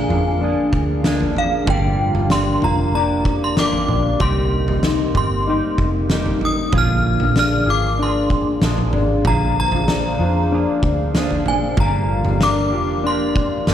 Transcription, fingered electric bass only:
0.09 F2
0.73 D2
1.68 G1
2.15 G1
2.62 F1
3.58 G1
3.89 A#1
4.20 C2
5.15 G1
5.78 F1
6.73 A#1
7.20 A#1
7.67 G#1
8.62 A#1
8.93 G#1
9.25 A#1
10.19 F2
10.83 D2
11.78 G1
12.25 G1
12.73 F1
13.67 G1

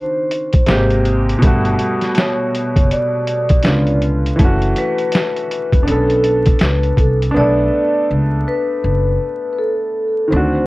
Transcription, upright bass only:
0.69 G#1
1.43 G1
2.77 F#1
3.66 C#2
4.39 F#1
5.73 E1
5.88 B1
6.62 C#2
6.98 C2
7.36 B1
8.10 C#2
8.84 F#1
10.32 D2

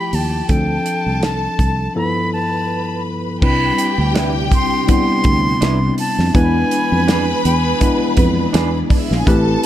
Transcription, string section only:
Already playing: G4 G5
0.50 A4 A5
1.96 B4 B5
3.42 G4 G5
6.34 B4 B5
8.90 D4 D5
8.99 E4 E5
9.10 F4 F5
9.19 G#4 G#5
9.27 A4 A5

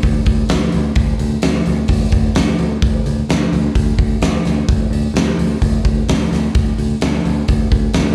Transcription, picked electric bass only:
0.04 D2
0.27 D2
0.51 D2
0.74 D2
0.96 D2
1.20 D2
1.44 D2
1.67 D2
1.89 D2
2.13 D2
2.37 D2
2.60 D2
2.83 D2
3.06 D2
3.29 D2
3.52 D2
3.76 D2
3.99 D2
4.22 D2
4.45 D2
4.69 D2
4.91 D2
5.14 D2
5.38 D2
5.62 D2
5.85 D2
6.09 D2
6.31 D2
6.55 D2
6.78 D2
7.02 D2
7.26 D2
7.49 D2
7.72 D2
7.96 D2

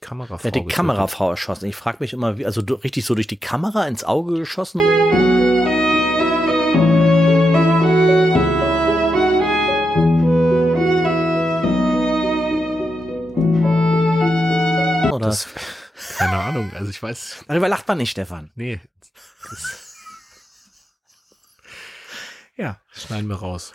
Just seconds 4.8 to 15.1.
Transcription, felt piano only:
Already playing: E2 E4 F#4 B4
4.85 B4
5.13 B1
5.39 B4
5.65 F#4
5.93 D#4
6.20 F#4
6.47 B4
6.74 A1
7.00 C#5
7.28 A4
7.55 E4
7.82 A4
8.08 C#5
8.35 C#2
8.61 C#5
8.88 G#4
9.15 D#4
9.41 G#4
9.68 C#5
9.95 E2
10.23 B4
10.51 F#4
10.77 E4
11.06 F#4
11.35 B4
11.63 B1
11.93 B4
12.23 F#4
12.51 D#4
12.79 F#4
13.08 B4
13.37 A1
13.65 C#5
13.93 A4
14.22 E4
14.50 A4
14.77 C#5
15.04 C#2

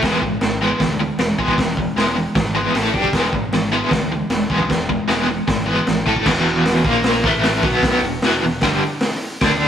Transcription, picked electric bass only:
0.03 E1
0.21 G#1
0.41 G#1
0.80 D2
1.18 E1
1.39 B1
1.57 E1
1.96 E1
2.35 G#1
2.73 A1
2.93 G1
3.14 E1
3.33 G#1
3.51 G#1
3.91 D2
4.29 E1
4.50 B1
4.69 E1
5.09 E1
5.48 G#1
5.87 G#1
6.07 A1
6.26 E1
6.85 A#1
7.24 A1
7.64 B1
8.02 E1
8.22 E1
8.43 E1
8.62 G1
9.42 D2

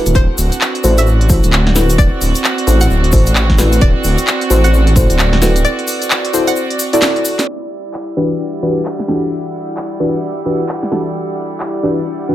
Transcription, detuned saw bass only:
0.06 D1
0.15 D1
0.38 D1
0.84 A1
1.44 D1
2.21 D1
2.67 A1
2.90 D1
3.13 A1
3.81 D1
4.04 D1
4.50 A1
5.10 D1

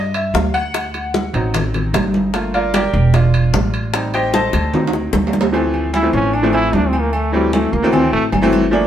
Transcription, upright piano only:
Already playing: D#5
0.15 E5
0.35 F5
0.54 F#5
1.33 F#3 C4 D#4
2.34 A3 A#3 F4
2.54 F4 A#4 D5 F5
2.74 G4 A#4 D5 G5
3.14 G#3 D4 F4
3.93 G3 C4 D#4
4.14 G4 C5 D#5 G5
4.34 A4 C5 D#5 A5
4.73 F#3 C4 D#4
5.52 E3 F3 A3 C4
6.02 E3 F3 A3 C4
6.42 E3 F3 A3 C4
6.52 E3 F3 A3 C4
7.32 E3 F#3 A3 C4
7.82 E3 F#3 A3 C4
8.42 E3 F#3 A3 C4
8.71 F3 A3 A#3 D4

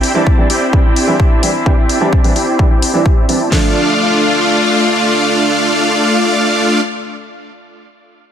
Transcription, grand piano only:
0.14 E3 G3 C4 D4
0.38 E3 G3 C4 D4
0.73 E3 G3 C4 D4
1.07 E3 G3 C4 D4
1.42 E3 G3 C4 D4
1.66 E3 G3 C4 D4
2.00 E3 G3 C4 D4
2.24 E3 G3 C4 D4
2.59 E3 G3 C4 D4
2.93 E3 G3 C4 D4
3.28 E3 G3 C4 D4
3.50 D3 F3 A3 D4

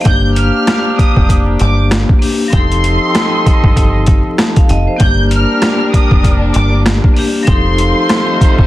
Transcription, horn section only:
0.06 A#3 D4 G4
2.52 C4 A4 D#5
5.00 G3 D4 A#4
7.48 A3 F4 C5

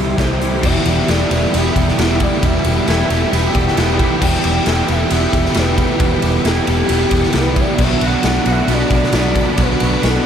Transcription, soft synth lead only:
Already playing: E5
0.19 C5
0.66 E5
1.09 D5
1.56 E5
1.99 E5
2.22 D5
2.44 E5
2.89 E5
4.23 G5
4.91 E5
5.15 E5
5.58 B4
6.01 B4
6.46 G4
7.39 B4
7.60 D5
7.83 E5
8.06 F#5
8.51 E5
8.73 D5
8.96 D5
9.18 D5
9.62 B4
10.07 A4

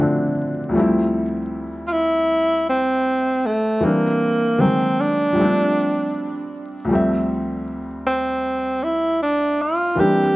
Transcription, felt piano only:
Already playing: D3
0.00 F3 A3 C4 D4
0.69 D2 F3
0.73 G3 A3 C4
0.79 E4
3.80 E3 G3 A#3 C4
3.85 D4
4.58 D#3 F#3 G#3 A#3
5.32 F3 G3
5.38 A3 C4
5.43 D4
6.85 D2 F3
6.89 G3 A3 C4
6.95 E5
9.96 E3 G3 A#3 C4
10.01 D4

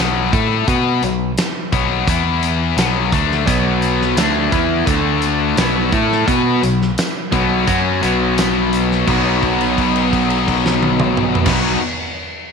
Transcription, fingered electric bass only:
0.00 B1
0.33 A2
0.68 B2
1.02 B1
1.73 B1
2.07 E2
2.77 B1
3.13 D2
3.47 B1
4.17 D2
4.52 E2
4.87 D2
5.57 B1
5.93 A2
6.28 B2
6.63 B1
7.33 B1
7.68 F#2
8.03 B1
9.08 B1
11.46 B1

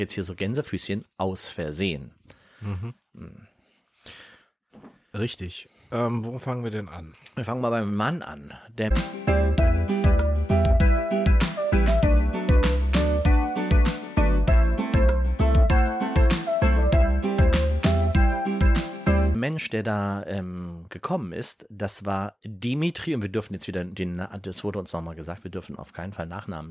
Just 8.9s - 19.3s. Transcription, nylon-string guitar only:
9.27 G3 C4 E4 G4
9.88 G3 B3 E4 G4
10.49 G3 B3 E4 G4
11.10 G3 B3 E4 G4
11.26 muted nylon-string guitar stroke
11.71 G3 B3 E4 G4
11.87 muted nylon-string guitar stroke
12.33 F#3 B3 D4 A4
12.94 F#3 B3 D4 A4
13.55 F#3 B3 D4 A4
13.71 muted nylon-string guitar stroke
14.16 F#3 B3 D4 A4
14.78 A3 C4 E4 A4
15.39 A3 C4 E4 A4
16.00 A3 C4 E4 A4
16.15 muted nylon-string guitar stroke
16.61 A3 C4 E4 A4
16.77 muted nylon-string guitar stroke
17.22 G3 C4 E4 G4
17.84 G3 C4 E4 G4
18.45 G3 C4 E4 G4
18.60 muted nylon-string guitar stroke
19.06 G3 C4 E4 G4

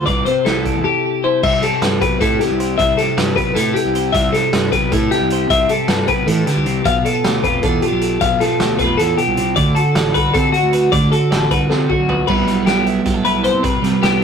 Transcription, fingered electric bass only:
0.07 C2
0.27 C3
0.46 C2
0.76 E2
1.43 C2
1.82 G2
2.01 B1
2.21 A2
2.50 C2
2.79 C2
3.17 G2
3.38 B1
3.56 A2
3.85 C2
4.15 C2
4.53 G2
4.73 B1
4.92 A2
5.20 C2
5.50 C2
5.89 G2
6.08 B1
6.27 A2
6.56 C2
6.85 B1
7.24 D2
7.44 F1
7.63 E2
7.92 B1
8.21 B1
8.60 D2
8.79 F1
8.98 E2
9.27 C2
9.57 D2
9.95 A1
10.15 C2
10.35 C3
10.63 D2
10.93 D2
11.31 A1
11.51 C2
11.70 C3
11.99 B1
12.29 C2
12.47 B1
13.06 B1
13.54 C3
13.83 C3
14.03 C2

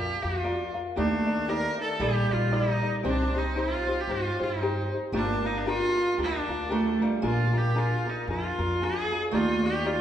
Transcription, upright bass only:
Already playing: F2
0.24 F2
0.97 D#2
2.00 A#1
2.31 A#1
3.05 C2
4.08 G2
4.40 G2
5.12 G1
6.18 D2
6.48 D2
7.23 A#1
8.28 F2
8.59 F2
9.32 D#2

